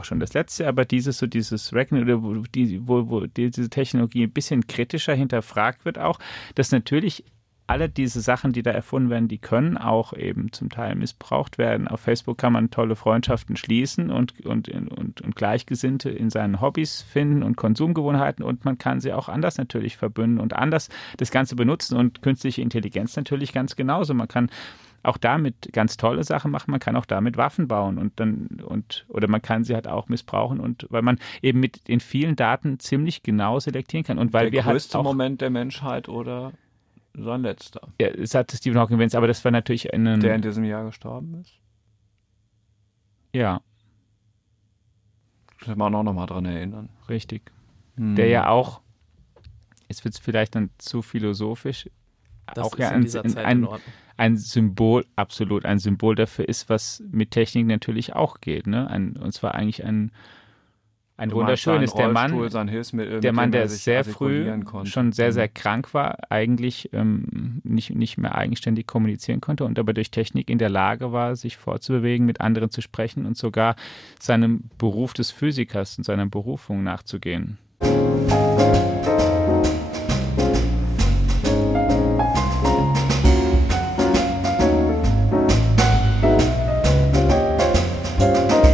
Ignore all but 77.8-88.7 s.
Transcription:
77.80 78.26 A#2 medium
77.80 78.51 D#3 soft
77.80 78.52 G#3 soft
77.80 78.10 F4 medium
77.80 78.10 G#4 medium
77.80 78.10 C5 medium
77.80 brush sweep soft
77.80 kick soft
77.80 snare soft
77.84 78.52 C4 soft
77.84 78.52 C#4 medium
78.27 78.71 G#2 medium
78.27 78.58 D#5 medium
78.27 78.58 G#5 medium
78.27 kick soft
78.27 snare soft
78.27 hi-hat pedal soft
78.31 78.58 G#4 medium
78.31 78.58 F5 medium
78.56 78.71 D#3 medium
78.56 78.71 G#3 medium
78.56 78.71 C4 medium
78.56 78.72 C#4 medium
78.56 79.00 F4 medium
78.56 79.00 C5 medium
78.56 79.00 C#5 medium
78.56 79.00 F5 medium
78.56 snare soft
78.73 79.00 F#2 medium
78.73 kick soft
78.73 snare soft
78.73 hi-hat pedal soft
79.01 muted upright bass stroke soft
79.01 snare soft
79.06 79.46 D#4 medium
79.06 79.46 A4 medium
79.06 79.46 C5 medium
79.06 79.46 D#5 medium
79.18 79.62 F2 medium
79.18 brush sweep soft
79.18 kick soft
79.18 snare soft
79.47 79.61 F#3 medium
79.47 79.62 A3 soft
79.47 79.62 C4 medium
79.47 79.62 D#4 medium
79.63 80.07 D#2 medium
79.63 kick soft
79.63 snare soft
79.63 hi-hat pedal soft
79.93 snare soft
80.09 80.52 C2 medium
80.09 kick soft
80.09 snare soft
80.09 hi-hat pedal soft
80.37 80.52 G#3 medium
80.37 80.52 C4 medium
80.37 80.52 C#4 medium
80.37 80.52 F4 medium
80.37 snare soft
80.53 80.97 A#1 medium
80.53 brush sweep soft
80.53 kick soft
80.53 snare soft
80.98 81.42 F#1 medium
80.98 kick soft
80.98 snare soft
80.98 hi-hat pedal soft
81.28 snare soft
81.43 81.87 G#1 medium
81.43 81.86 G#3 soft
81.43 81.87 C4 soft
81.43 81.88 C#4 soft
81.43 81.88 D#4 soft
81.43 81.73 C#5 medium
81.43 kick soft
81.43 snare soft
81.43 hi-hat pedal medium
81.75 81.89 F5 medium
81.88 82.32 A#1 medium
81.88 82.14 G#3 medium
81.88 82.15 C4 soft
81.88 82.15 C#4 soft
81.88 82.15 D#4 medium
81.88 brush sweep soft
81.88 kick soft
81.88 snare soft
81.92 82.18 D#5 medium
82.19 82.34 G#5 medium
82.34 82.78 C2 medium
82.34 82.64 C6 medium
82.34 kick soft
82.34 snare soft
82.34 hi-hat pedal soft
82.50 snare soft
82.62 82.77 G#3 medium
82.62 82.77 C4 soft
82.62 82.78 C#4 soft
82.62 82.78 F4 medium
82.62 83.06 A#5 medium
82.62 snare soft
82.78 83.22 C#2 medium
82.94 snare soft
83.09 snare medium
83.23 83.68 D#2 medium
83.23 83.50 F#3 soft
83.23 83.50 A#3 medium
83.23 83.51 C#4 soft
83.23 83.51 F4 medium
83.23 brush sweep soft
83.23 kick medium
83.23 snare soft
83.23 crash medium
83.54 kick medium
83.69 84.13 F2 medium
83.69 84.12 F#5 medium
83.69 kick soft
83.69 snare soft
83.69 hi-hat pedal soft
83.98 84.12 F#3 medium
83.98 84.12 A#3 medium
83.98 84.13 C#4 medium
83.98 84.13 F4 medium
83.98 snare soft
84.13 84.57 F#2 medium
84.13 84.43 F5 medium
84.13 kick soft
84.13 snare medium
84.13 hi-hat pedal medium
84.43 84.59 F5 medium
84.43 snare soft
84.58 85.02 D#2 medium
84.58 84.85 F#3 medium
84.58 84.85 A3 medium
84.58 84.86 C#4 soft
84.58 84.86 D#4 medium
84.58 84.88 C#5 medium
84.58 brush sweep soft
84.58 kick soft
84.58 snare soft
84.89 85.04 A4 soft
85.03 85.31 G#1 medium
85.03 kick soft
85.03 snare soft
85.31 85.46 F#3 medium
85.31 85.47 A3 medium
85.31 85.47 C#4 medium
85.31 85.47 D#4 medium
85.31 muted upright bass stroke soft
85.48 85.92 A1 medium
85.48 kick soft
85.48 snare medium
85.48 hi-hat pedal medium
85.78 86.20 F#5 loud
85.78 snare medium
85.78 ride medium
85.92 86.37 G#1 medium
85.92 brush sweep soft
86.22 86.37 F#3 medium
86.22 86.37 G#3 medium
86.22 86.38 B3 medium
86.22 86.38 D#4 medium
86.22 86.38 E5 medium
86.38 86.82 B1 medium
86.38 86.68 E5 medium
86.38 kick soft
86.38 snare medium
86.38 hi-hat pedal medium
86.68 86.83 D#5 medium
86.84 87.28 C#2 medium
86.84 87.02 B4 medium
86.84 kick soft
86.84 snare medium
86.84 hi-hat pedal medium
87.13 87.27 G3 medium
87.13 87.27 C4 medium
87.13 87.28 C#4 soft
87.13 87.28 F4 medium
87.13 snare soft
87.29 87.72 D#2 medium
87.29 87.58 G4 medium
87.29 87.58 C#5 medium
87.29 87.58 D#5 medium
87.29 87.58 G5 medium
87.29 brush sweep soft
87.29 kick soft
87.29 snare soft
87.58 87.74 F4 medium
87.58 87.74 C5 medium
87.58 87.74 C#5 medium
87.58 87.74 F5 medium
87.58 snare soft
87.74 88.17 F2 medium
87.74 kick soft
87.74 snare medium
87.74 hi-hat pedal medium
88.04 snare soft
88.18 88.45 G2 medium
88.18 88.64 G3 medium
88.18 88.64 C4 medium
88.18 88.64 C#4 medium
88.18 88.65 F4 medium
88.18 88.49 C#5 medium
88.18 88.49 F5 medium
88.18 hi-hat pedal medium
88.22 88.49 C5 medium
88.34 snare medium
88.47 88.65 A#4 medium
88.47 88.65 D#5 medium
88.47 muted upright bass stroke soft
88.47 snare medium
88.51 88.65 D#4 medium
88.51 88.65 C5 medium
88.63 88.74 G#2 medium
88.63 brush sweep soft
88.63 kick medium
88.63 snare soft
88.63 crash medium

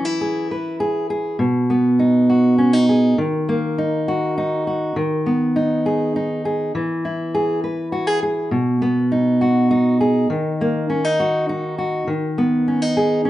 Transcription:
0.00 1.40 E3 medium
0.05 1.39 E4 soft
0.21 0.51 G#4 soft
0.51 0.80 B4 medium
0.80 1.09 G#4 medium
1.10 1.36 G#4 medium
1.39 3.18 B2 medium
1.70 3.15 B3 soft
1.99 2.58 D#4 soft
2.30 2.89 F#4 medium
2.58 2.73 C#4 medium
2.73 3.18 D#4 soft
2.89 3.15 G#4 medium
3.18 4.93 D#3 medium
3.49 4.93 A#3 soft
3.78 4.36 D#4 medium
4.08 4.66 F#4 medium
4.38 4.93 D#4 medium
4.67 4.97 F#4 soft
4.96 6.71 D#3 medium
5.26 8.76 B3 soft
5.56 6.15 D#4 soft
5.86 6.44 G#4 medium
6.16 6.71 D#4 soft
6.45 6.71 G#4 soft
6.75 8.53 E3 medium
7.05 8.49 E4 soft
7.35 7.63 G#4 medium
7.64 7.92 B4 medium
7.92 8.07 F#4 medium
8.07 8.21 G#4 soft
8.23 8.49 G#4 soft
8.51 10.29 B2 medium
8.82 10.27 B3 soft
9.12 9.70 D#4 soft
9.41 10.00 F#4 medium
9.71 10.89 D#4 medium
10.01 10.27 G#4 medium
10.30 12.04 D#3 medium
10.61 12.05 A#3 medium
10.90 11.05 C#4 medium
11.05 11.48 D#4 soft
11.20 11.77 F#4 medium
11.49 12.05 D#4 medium
11.78 12.08 F#4 medium
12.07 13.29 D#3 medium
12.38 13.29 B3 soft
12.68 12.82 C#4 soft
12.82 13.25 D#4 soft
12.97 13.29 G#4 medium
13.25 13.29 C#4 medium

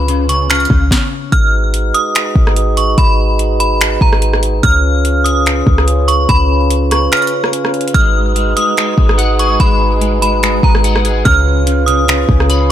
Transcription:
0.00 0.66 C#2 loud
0.00 0.88 C#3 medium
0.00 0.88 C#4 medium
0.00 0.70 F4 medium
0.00 0.88 F4 medium
0.00 0.88 B4 medium
0.00 0.25 B5 loud
0.00 0.50 B5 loud
0.08 0.28 C#3 medium
0.08 closed hi-hat medium
0.29 0.49 C#3 medium
0.29 0.49 C#6 medium
0.29 closed hi-hat medium
0.50 0.69 C#3 loud
0.50 0.89 F6 medium
0.50 finger snap loud
0.50 closed hi-hat soft
0.55 closed hi-hat soft
0.60 closed hi-hat medium
0.65 closed hi-hat medium
0.70 0.90 C#2 loud
0.70 1.32 C#3 medium
0.70 kick loud
0.91 kick loud
0.91 snare medium
1.32 1.92 G#1 loud
1.32 4.60 G#3 medium
1.32 4.60 D#4 medium
1.32 4.60 F#4 medium
1.32 11.21 B4 medium
1.32 1.91 F6 loud
1.32 kick loud
1.32 closed hi-hat medium
1.74 closed hi-hat medium
1.94 2.73 D#6 medium
1.94 closed hi-hat medium
2.15 finger snap loud
2.15 closed hi-hat medium
2.36 2.95 G#1 loud
2.36 kick loud
2.47 cross-stick loud
2.56 closed hi-hat medium
2.77 2.97 C#6 medium
2.77 closed hi-hat medium
2.98 3.97 G#1 loud
2.98 3.56 B5 loud
2.98 kick loud
2.98 closed hi-hat medium
3.39 closed hi-hat medium
3.60 3.99 B5 medium
3.60 closed hi-hat medium
3.81 finger snap loud
3.81 closed hi-hat medium
4.01 4.61 G#1 loud
4.01 4.60 A#5 medium
4.01 kick loud
4.13 cross-stick loud
4.22 closed hi-hat medium
4.33 cross-stick medium
4.43 closed hi-hat medium
4.63 5.63 C#2 loud
4.63 7.91 C#3 medium
4.63 7.91 C#4 medium
4.63 7.91 F4 medium
4.63 5.22 F6 loud
4.63 kick loud
4.63 closed hi-hat medium
5.05 closed hi-hat medium
5.24 6.04 D#6 medium
5.24 closed hi-hat medium
5.46 finger snap loud
5.46 closed hi-hat medium
5.67 6.26 C#2 loud
5.67 kick loud
5.78 cross-stick loud
5.88 closed hi-hat medium
6.08 6.28 C#6 medium
6.08 closed hi-hat medium
6.29 7.08 C#2 loud
6.29 6.87 B5 loud
6.29 kick loud
6.29 closed hi-hat medium
6.71 closed hi-hat medium
6.91 7.11 C#6 medium
6.91 cross-stick loud
6.91 closed hi-hat medium
7.12 7.51 F6 medium
7.12 finger snap loud
7.12 closed hi-hat soft
7.17 closed hi-hat soft
7.22 closed hi-hat medium
7.27 closed hi-hat medium
7.44 cross-stick loud
7.53 closed hi-hat medium
7.65 cross-stick medium
7.74 closed hi-hat soft
7.81 closed hi-hat medium
7.88 closed hi-hat medium
7.94 8.54 G#1 loud
7.94 11.22 G#3 medium
7.94 8.34 G#3 medium
7.94 11.22 D#4 medium
7.94 11.22 F#4 medium
7.94 8.53 F6 loud
7.94 kick loud
7.94 closed hi-hat medium
8.36 8.55 G#3 medium
8.36 closed hi-hat medium
8.56 8.76 G#3 medium
8.56 9.35 D#6 medium
8.56 closed hi-hat medium
8.77 8.96 G#3 medium
8.77 finger snap loud
8.77 closed hi-hat medium
8.97 9.57 G#1 loud
8.97 9.59 G#3 medium
8.97 kick loud
9.09 cross-stick loud
9.18 10.42 F#5 loud
9.18 closed hi-hat medium
9.39 10.63 G#4 medium
9.39 9.59 C#6 medium
9.39 closed hi-hat medium
9.60 10.59 G#1 loud
9.60 10.00 G#3 medium
9.60 10.18 B5 loud
9.60 kick loud
9.60 closed hi-hat medium
10.01 10.21 G#3 medium
10.01 closed hi-hat medium
10.22 10.42 G#3 medium
10.22 10.61 B5 medium
10.22 closed hi-hat medium
10.43 10.62 G#3 medium
10.43 finger snap loud
10.43 closed hi-hat medium
10.63 11.23 G#1 loud
10.63 11.26 G#3 medium
10.63 11.22 A#5 medium
10.63 kick loud
10.75 cross-stick loud
10.84 11.26 F#5 medium
10.84 closed hi-hat medium
10.96 cross-stick loud
11.05 11.25 G#4 medium
11.05 closed hi-hat medium
11.25 12.25 C#2 loud
11.25 12.71 C#3 medium
11.25 11.65 C#3 loud
11.25 12.71 C#4 medium
11.25 12.71 F4 medium
11.25 12.71 B4 medium
11.25 11.84 F6 loud
11.25 kick loud
11.25 closed hi-hat medium
11.66 11.87 C#3 medium
11.66 closed hi-hat medium
11.86 12.07 C#3 medium
11.86 12.66 D#6 medium
11.86 closed hi-hat medium
12.08 12.28 C#3 medium
12.08 finger snap loud
12.08 closed hi-hat medium
12.29 12.71 C#2 loud
12.29 12.71 C#3 medium
12.29 kick loud
12.40 cross-stick loud
12.50 12.71 B5 loud
12.50 closed hi-hat medium

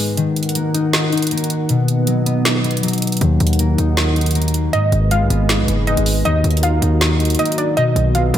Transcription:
0.00 0.23 G#2 medium
0.00 0.16 G#3 medium
0.00 0.23 G#3 loud
0.00 0.61 B3 medium
0.00 0.74 D#4 medium
0.00 0.16 G#4 medium
0.00 0.16 B4 medium
0.00 0.16 D#5 medium
0.17 1.74 D#3 loud
0.17 1.68 D#3 medium
0.17 1.68 D#4 medium
0.17 1.68 A#4 medium
0.17 3.18 F#5 medium
0.17 closed hi-hat medium
0.36 closed hi-hat medium
0.43 closed hi-hat medium
0.49 closed hi-hat medium
0.55 1.31 A#3 medium
0.55 closed hi-hat medium
0.74 1.12 D#4 loud
0.74 closed hi-hat medium
0.93 2.72 D#5 medium
0.93 snare loud
0.93 closed hi-hat medium
1.12 2.45 D#4 medium
1.12 closed hi-hat soft
1.17 closed hi-hat medium
1.22 closed hi-hat medium
1.27 closed hi-hat medium
1.31 1.75 A#3 loud
1.31 closed hi-hat medium
1.38 closed hi-hat medium
1.44 closed hi-hat medium
1.50 closed hi-hat medium
1.69 3.26 B2 medium
1.69 3.20 B3 medium
1.69 3.20 B4 medium
1.69 3.20 D#5 medium
1.69 closed hi-hat medium
1.88 closed hi-hat medium
2.07 2.82 F#3 medium
2.07 closed hi-hat medium
2.26 2.64 B3 medium
2.26 closed hi-hat medium
2.45 3.78 D#4 medium
2.45 snare loud
2.45 closed hi-hat medium
2.64 3.65 B3 medium
2.64 closed hi-hat soft
2.71 closed hi-hat medium
2.77 closed hi-hat medium
2.83 3.26 F#3 medium
2.83 closed hi-hat medium
2.88 closed hi-hat medium
2.93 closed hi-hat medium
2.98 closed hi-hat soft
3.02 closed hi-hat medium
3.02 open hi-hat medium
3.07 closed hi-hat medium
3.12 closed hi-hat medium
3.17 closed hi-hat medium
3.21 3.40 D#2 loud
3.21 4.72 D#3 medium
3.21 4.78 D#3 medium
3.21 4.72 D#4 medium
3.21 4.72 A#4 medium
3.21 4.72 F#5 medium
3.21 closed hi-hat medium
3.40 3.77 D#2 loud
3.40 closed hi-hat medium
3.47 closed hi-hat medium
3.53 closed hi-hat medium
3.59 4.35 A#3 medium
3.59 closed hi-hat medium
3.78 4.69 D#2 loud
3.78 4.16 D#4 medium
3.78 closed hi-hat medium
3.97 5.75 D#5 medium
3.97 snare loud
3.97 closed hi-hat medium
4.16 5.49 D#4 medium
4.16 closed hi-hat soft
4.21 closed hi-hat medium
4.26 closed hi-hat medium
4.31 closed hi-hat medium
4.35 5.36 A#3 medium
4.35 closed hi-hat medium
4.42 closed hi-hat medium
4.48 closed hi-hat medium
4.54 closed hi-hat medium
4.73 6.30 G#2 medium
4.73 6.24 G#3 medium
4.73 6.24 G#4 medium
4.73 6.24 B4 medium
4.73 5.09 D#5 loud
4.73 6.24 D#5 medium
4.73 closed hi-hat medium
4.92 5.23 G#1 loud
4.92 closed hi-hat medium
5.11 5.86 G#3 medium
5.11 5.83 F5 medium
5.11 closed hi-hat medium
5.21 5.30 B1 loud
5.30 5.61 G#1 loud
5.30 5.68 B3 loud
5.30 closed hi-hat medium
5.49 6.81 D#4 medium
5.49 snare loud
5.49 closed hi-hat medium
5.59 5.68 B1 loud
5.68 5.96 F#1 loud
5.68 6.69 B3 medium
5.68 closed hi-hat medium
5.87 6.30 G#3 loud
5.87 6.23 D#5 medium
5.87 closed hi-hat soft
5.97 6.24 G#1 loud
5.97 closed hi-hat medium
6.06 open hi-hat medium
6.25 6.43 D#2 loud
6.25 7.82 D#3 medium
6.25 7.75 D#3 medium
6.25 7.76 D#4 medium
6.25 8.37 F#4 medium
6.25 7.76 A#4 medium
6.25 6.61 D#5 loud
6.25 closed hi-hat medium
6.44 6.81 D#2 loud
6.44 closed hi-hat medium
6.51 closed hi-hat medium
6.57 closed hi-hat medium
6.63 7.39 A#3 medium
6.63 7.35 F5 medium
6.63 closed hi-hat medium
6.82 7.37 D#2 loud
6.82 7.20 D#4 loud
6.82 closed hi-hat medium
7.01 8.37 D#5 medium
7.01 snare loud
7.01 closed hi-hat medium
7.20 8.37 D#4 medium
7.20 closed hi-hat soft
7.25 closed hi-hat medium
7.30 closed hi-hat medium
7.35 closed hi-hat medium
7.39 7.83 A#3 loud
7.39 7.54 D#5 medium
7.39 closed hi-hat medium
7.46 closed hi-hat medium
7.52 closed hi-hat medium
7.58 7.73 D5 medium
7.58 closed hi-hat medium
7.77 8.37 B2 medium
7.77 8.37 B3 medium
7.77 8.37 B4 medium
7.77 8.13 D#5 loud
7.77 8.37 D#5 medium
7.77 closed hi-hat medium
7.96 8.32 B1 loud
7.96 closed hi-hat medium
8.15 8.37 F#3 medium
8.15 8.37 F5 medium
8.15 closed hi-hat medium
8.34 8.37 B2 loud
8.34 8.37 B3 medium
8.34 closed hi-hat medium

